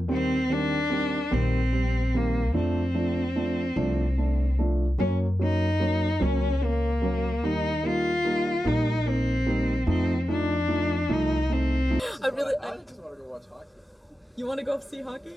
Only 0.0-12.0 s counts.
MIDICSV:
0, 0, Header, 1, 4, 480
1, 0, Start_track
1, 0, Tempo, 813008
1, 62, Time_signature, 6, 3, 24, 8
1, 7082, End_track
2, 0, Start_track
2, 0, Title_t, "Cello"
2, 0, Program_c, 0, 42
2, 74, Note_on_c, 0, 60, 100
2, 311, Note_on_c, 0, 62, 114
2, 320, Note_off_c, 0, 60, 0
2, 786, Note_on_c, 0, 60, 100
2, 795, Note_off_c, 0, 62, 0
2, 1279, Note_on_c, 0, 58, 88
2, 1288, Note_off_c, 0, 60, 0
2, 1510, Note_off_c, 0, 58, 0
2, 1513, Note_on_c, 0, 60, 84
2, 2685, Note_off_c, 0, 60, 0
2, 2949, Note_on_c, 0, 61, 84
2, 3056, Note_off_c, 0, 61, 0
2, 3203, Note_on_c, 0, 63, 100
2, 3672, Note_on_c, 0, 61, 91
2, 3681, Note_off_c, 0, 63, 0
2, 3918, Note_on_c, 0, 58, 92
2, 3927, Note_off_c, 0, 61, 0
2, 4396, Note_on_c, 0, 63, 103
2, 4405, Note_off_c, 0, 58, 0
2, 4644, Note_on_c, 0, 65, 118
2, 4653, Note_off_c, 0, 63, 0
2, 5119, Note_on_c, 0, 63, 104
2, 5128, Note_off_c, 0, 65, 0
2, 5362, Note_on_c, 0, 60, 105
2, 5371, Note_off_c, 0, 63, 0
2, 5833, Note_off_c, 0, 60, 0
2, 5839, Note_on_c, 0, 60, 96
2, 6055, Note_off_c, 0, 60, 0
2, 6089, Note_on_c, 0, 62, 102
2, 6569, Note_on_c, 0, 63, 98
2, 6578, Note_off_c, 0, 62, 0
2, 6803, Note_on_c, 0, 60, 98
2, 6811, Note_off_c, 0, 63, 0
2, 7082, Note_off_c, 0, 60, 0
2, 7082, End_track
3, 0, Start_track
3, 0, Title_t, "Grand piano"
3, 0, Program_c, 1, 0
3, 48, Note_on_c, 1, 51, 86
3, 50, Note_on_c, 1, 55, 80
3, 52, Note_on_c, 1, 60, 95
3, 208, Note_off_c, 1, 51, 0
3, 209, Note_off_c, 1, 55, 0
3, 210, Note_off_c, 1, 60, 0
3, 291, Note_on_c, 1, 51, 80
3, 296, Note_on_c, 1, 55, 63
3, 299, Note_on_c, 1, 60, 83
3, 450, Note_off_c, 1, 51, 0
3, 452, Note_off_c, 1, 55, 0
3, 454, Note_off_c, 1, 60, 0
3, 529, Note_on_c, 1, 51, 77
3, 532, Note_on_c, 1, 60, 77
3, 533, Note_on_c, 1, 55, 68
3, 689, Note_off_c, 1, 51, 0
3, 690, Note_off_c, 1, 60, 0
3, 691, Note_off_c, 1, 55, 0
3, 773, Note_on_c, 1, 51, 86
3, 774, Note_on_c, 1, 55, 78
3, 776, Note_on_c, 1, 60, 97
3, 931, Note_off_c, 1, 51, 0
3, 932, Note_off_c, 1, 55, 0
3, 932, Note_off_c, 1, 60, 0
3, 1017, Note_on_c, 1, 55, 63
3, 1021, Note_on_c, 1, 60, 73
3, 1173, Note_off_c, 1, 55, 0
3, 1175, Note_off_c, 1, 60, 0
3, 1263, Note_on_c, 1, 55, 63
3, 1265, Note_on_c, 1, 51, 69
3, 1268, Note_on_c, 1, 60, 81
3, 1416, Note_off_c, 1, 55, 0
3, 1417, Note_off_c, 1, 51, 0
3, 1418, Note_off_c, 1, 60, 0
3, 1499, Note_on_c, 1, 53, 79
3, 1502, Note_on_c, 1, 62, 93
3, 1504, Note_on_c, 1, 57, 77
3, 1654, Note_off_c, 1, 53, 0
3, 1656, Note_off_c, 1, 57, 0
3, 1656, Note_off_c, 1, 62, 0
3, 1738, Note_on_c, 1, 53, 74
3, 1738, Note_on_c, 1, 57, 63
3, 1743, Note_on_c, 1, 62, 80
3, 1894, Note_off_c, 1, 53, 0
3, 1894, Note_off_c, 1, 57, 0
3, 1896, Note_off_c, 1, 62, 0
3, 1980, Note_on_c, 1, 53, 71
3, 1984, Note_on_c, 1, 57, 63
3, 1984, Note_on_c, 1, 62, 76
3, 2135, Note_off_c, 1, 53, 0
3, 2137, Note_off_c, 1, 57, 0
3, 2137, Note_off_c, 1, 62, 0
3, 2219, Note_on_c, 1, 53, 83
3, 2221, Note_on_c, 1, 57, 72
3, 2223, Note_on_c, 1, 62, 92
3, 2374, Note_off_c, 1, 53, 0
3, 2376, Note_off_c, 1, 57, 0
3, 2376, Note_off_c, 1, 62, 0
3, 2467, Note_on_c, 1, 57, 57
3, 2471, Note_on_c, 1, 62, 65
3, 2619, Note_off_c, 1, 57, 0
3, 2621, Note_off_c, 1, 62, 0
3, 2707, Note_on_c, 1, 57, 62
3, 2711, Note_on_c, 1, 53, 70
3, 2711, Note_on_c, 1, 62, 73
3, 2858, Note_off_c, 1, 57, 0
3, 2861, Note_off_c, 1, 53, 0
3, 2861, Note_off_c, 1, 62, 0
3, 2944, Note_on_c, 1, 54, 83
3, 2944, Note_on_c, 1, 58, 75
3, 2948, Note_on_c, 1, 61, 94
3, 3097, Note_off_c, 1, 54, 0
3, 3097, Note_off_c, 1, 58, 0
3, 3099, Note_off_c, 1, 61, 0
3, 3184, Note_on_c, 1, 54, 70
3, 3188, Note_on_c, 1, 58, 63
3, 3191, Note_on_c, 1, 61, 77
3, 3337, Note_off_c, 1, 54, 0
3, 3339, Note_off_c, 1, 58, 0
3, 3341, Note_off_c, 1, 61, 0
3, 3424, Note_on_c, 1, 54, 72
3, 3424, Note_on_c, 1, 58, 67
3, 3425, Note_on_c, 1, 61, 73
3, 3577, Note_off_c, 1, 54, 0
3, 3577, Note_off_c, 1, 58, 0
3, 3577, Note_off_c, 1, 61, 0
3, 3659, Note_on_c, 1, 54, 90
3, 3660, Note_on_c, 1, 58, 80
3, 3664, Note_on_c, 1, 61, 94
3, 3815, Note_off_c, 1, 54, 0
3, 3815, Note_off_c, 1, 58, 0
3, 3817, Note_off_c, 1, 61, 0
3, 3906, Note_on_c, 1, 58, 65
3, 3910, Note_on_c, 1, 61, 64
3, 4058, Note_off_c, 1, 58, 0
3, 4060, Note_off_c, 1, 61, 0
3, 4144, Note_on_c, 1, 54, 72
3, 4148, Note_on_c, 1, 58, 68
3, 4149, Note_on_c, 1, 61, 76
3, 4297, Note_off_c, 1, 54, 0
3, 4299, Note_off_c, 1, 58, 0
3, 4299, Note_off_c, 1, 61, 0
3, 4389, Note_on_c, 1, 58, 75
3, 4391, Note_on_c, 1, 55, 81
3, 4392, Note_on_c, 1, 63, 92
3, 4540, Note_off_c, 1, 58, 0
3, 4541, Note_off_c, 1, 55, 0
3, 4541, Note_off_c, 1, 63, 0
3, 4625, Note_on_c, 1, 58, 68
3, 4626, Note_on_c, 1, 55, 70
3, 4630, Note_on_c, 1, 63, 80
3, 4778, Note_off_c, 1, 55, 0
3, 4778, Note_off_c, 1, 58, 0
3, 4780, Note_off_c, 1, 63, 0
3, 4865, Note_on_c, 1, 55, 72
3, 4869, Note_on_c, 1, 58, 70
3, 4869, Note_on_c, 1, 63, 83
3, 5018, Note_off_c, 1, 55, 0
3, 5019, Note_off_c, 1, 63, 0
3, 5020, Note_off_c, 1, 58, 0
3, 5102, Note_on_c, 1, 55, 82
3, 5105, Note_on_c, 1, 58, 82
3, 5109, Note_on_c, 1, 63, 99
3, 5256, Note_off_c, 1, 55, 0
3, 5258, Note_off_c, 1, 58, 0
3, 5259, Note_off_c, 1, 63, 0
3, 5348, Note_on_c, 1, 58, 67
3, 5351, Note_on_c, 1, 63, 77
3, 5499, Note_off_c, 1, 58, 0
3, 5501, Note_off_c, 1, 63, 0
3, 5586, Note_on_c, 1, 55, 74
3, 5588, Note_on_c, 1, 58, 65
3, 5592, Note_on_c, 1, 63, 82
3, 5738, Note_off_c, 1, 55, 0
3, 5739, Note_off_c, 1, 58, 0
3, 5741, Note_off_c, 1, 63, 0
3, 5825, Note_on_c, 1, 53, 85
3, 5825, Note_on_c, 1, 57, 81
3, 5829, Note_on_c, 1, 63, 101
3, 5977, Note_off_c, 1, 57, 0
3, 5978, Note_off_c, 1, 53, 0
3, 5979, Note_off_c, 1, 63, 0
3, 6071, Note_on_c, 1, 53, 75
3, 6071, Note_on_c, 1, 57, 66
3, 6074, Note_on_c, 1, 63, 83
3, 6220, Note_off_c, 1, 53, 0
3, 6220, Note_off_c, 1, 57, 0
3, 6222, Note_off_c, 1, 63, 0
3, 6304, Note_on_c, 1, 53, 73
3, 6308, Note_on_c, 1, 57, 64
3, 6309, Note_on_c, 1, 63, 82
3, 6457, Note_off_c, 1, 53, 0
3, 6459, Note_off_c, 1, 57, 0
3, 6459, Note_off_c, 1, 63, 0
3, 6547, Note_on_c, 1, 53, 89
3, 6548, Note_on_c, 1, 57, 83
3, 6550, Note_on_c, 1, 63, 99
3, 6698, Note_off_c, 1, 53, 0
3, 6699, Note_off_c, 1, 57, 0
3, 6700, Note_off_c, 1, 63, 0
3, 6786, Note_on_c, 1, 57, 65
3, 6792, Note_on_c, 1, 63, 73
3, 6938, Note_off_c, 1, 57, 0
3, 6940, Note_off_c, 1, 63, 0
3, 7025, Note_on_c, 1, 53, 71
3, 7030, Note_on_c, 1, 63, 79
3, 7031, Note_on_c, 1, 57, 71
3, 7082, Note_off_c, 1, 53, 0
3, 7082, Note_off_c, 1, 57, 0
3, 7082, Note_off_c, 1, 63, 0
3, 7082, End_track
4, 0, Start_track
4, 0, Title_t, "Upright bass"
4, 0, Program_c, 2, 32
4, 51, Note_on_c, 2, 39, 98
4, 754, Note_off_c, 2, 39, 0
4, 779, Note_on_c, 2, 34, 88
4, 1499, Note_off_c, 2, 34, 0
4, 1499, Note_on_c, 2, 41, 96
4, 2198, Note_off_c, 2, 41, 0
4, 2221, Note_on_c, 2, 36, 90
4, 2919, Note_off_c, 2, 36, 0
4, 2942, Note_on_c, 2, 42, 84
4, 3640, Note_off_c, 2, 42, 0
4, 3665, Note_on_c, 2, 37, 84
4, 4386, Note_off_c, 2, 37, 0
4, 4386, Note_on_c, 2, 39, 89
4, 5082, Note_off_c, 2, 39, 0
4, 5107, Note_on_c, 2, 34, 82
4, 5802, Note_off_c, 2, 34, 0
4, 5828, Note_on_c, 2, 41, 93
4, 6522, Note_off_c, 2, 41, 0
4, 6546, Note_on_c, 2, 36, 81
4, 7082, Note_off_c, 2, 36, 0
4, 7082, End_track
0, 0, End_of_file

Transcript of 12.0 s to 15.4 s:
I really. I, I, just want to go watch hockey. You want to go see hockey?